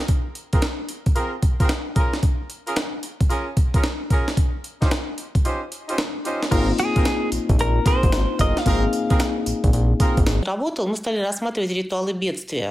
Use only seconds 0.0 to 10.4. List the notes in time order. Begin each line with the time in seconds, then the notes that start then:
0.08 kick, closed hi-hat
0.35 closed hi-hat
0.52 C4 F4 G#4 A#4, kick, closed hi-hat
0.62 snare, closed hi-hat
0.89 closed hi-hat
1.06 kick, closed hi-hat
1.15 C4 F4 G#4 A#4, closed hi-hat
1.43 kick, closed hi-hat
1.60 C4 F4 G#4 A#4, kick, closed hi-hat
1.69 snare, closed hi-hat
1.96 C#4 F4 G#4 A#4, kick, closed hi-hat
2.13 snare, closed hi-hat
2.23 kick, closed hi-hat
2.50 closed hi-hat
2.67 C#4 F4 G#4 A#4, closed hi-hat
2.76 snare, closed hi-hat
3.03 closed hi-hat
3.21 kick, closed hi-hat
3.29 C#4 F4 G#4 A#4, closed hi-hat
3.57 kick, closed hi-hat
3.74 C#4 F4 G#4 A#4, kick, closed hi-hat
3.84 snare, closed hi-hat
4.10 C#4 F4 G#4 A#4, kick, closed hi-hat
4.28 snare, closed hi-hat
4.37 kick, closed hi-hat
4.64 closed hi-hat
4.81 C#4 D#4 F4 G4 C5, kick, snare, closed hi-hat
4.91 snare, closed hi-hat
5.18 closed hi-hat
5.35 kick, closed hi-hat
5.44 C#4 D#4 F4 G4 C5, closed hi-hat
5.72 closed hi-hat
5.88 C#4 D#4 F4 G4 C5, closed hi-hat
5.98 snare, closed hi-hat
6.24 C#4 D#4 F4 G4 C5, closed hi-hat
6.43 snare, closed hi-hat
6.51 G#1 A#3 C4 D#4 F4 G#4 A#4, kick, closed hi-hat, crash, tambourine
6.78 G#4, closed hi-hat, tambourine
6.95 A#1 C4 F4 G#4 A#4, kick, closed hi-hat
7.05 snare, closed hi-hat, tambourine
7.32 A#1, closed hi-hat, tambourine
7.49 A#1, kick, closed hi-hat
7.58 A#1 A#4, closed hi-hat
7.85 C4 F4 G#4 A#4 C5, kick, closed hi-hat, tambourine
8.03 G#1, kick, closed hi-hat
8.12 G#1, snare, closed hi-hat, tambourine
8.39 G1 C4 F4 G#4 A#4 D#5, kick, closed hi-hat, tambourine
8.57 F5, snare, closed hi-hat
8.65 G#1 A#3 C4 D#4 F4 G#4 A#4, kick, closed hi-hat, tambourine
8.93 closed hi-hat, tambourine
9.10 A#1 C4 F4 G#4 A#4, kick, closed hi-hat
9.20 snare, closed hi-hat, tambourine
9.46 A#1, closed hi-hat, tambourine
9.64 A#1, kick, closed hi-hat
9.73 A#1, closed hi-hat
10.00 C4 F4 G#4 A#4, kick, closed hi-hat, tambourine
10.17 G#1, kick, closed hi-hat
10.26 G#1, snare, closed hi-hat, tambourine